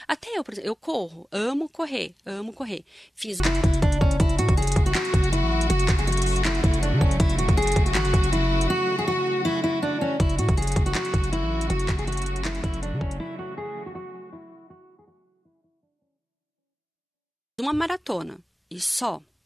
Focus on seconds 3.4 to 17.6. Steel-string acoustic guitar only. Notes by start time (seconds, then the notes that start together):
3.45 E4
3.64 E4
3.82 D4
4.01 C#4
4.20 E4
4.39 F#4
4.57 G#4
4.86 F#4
4.95 F#4
5.32 E4
5.70 F#4
5.99 G#4
6.07 F#4
6.45 E4
6.64 E4
6.82 D4
7.01 C#4
7.20 E4
7.39 F#4
7.57 G#4
7.86 F#4
7.95 F#4
8.32 E4
8.70 F#4
8.99 G#4
9.07 F#4
9.45 E4
9.64 E4
9.82 D4
10.01 C#4
10.20 E4
10.39 F#4
10.57 G#4
10.86 F#4
10.95 F#4
11.32 E4
11.70 F#4
11.99 G#4
12.07 F#4
12.45 E4
12.64 E4
12.82 D4
13.01 C#4
13.20 E4
13.39 F#4
13.57 G#4
13.86 F#4
13.95 F#4
14.33 E4
14.70 F#4
14.99 G#4
15.07 F#4
15.45 E4
15.64 E4
15.82 D4
16.01 C#4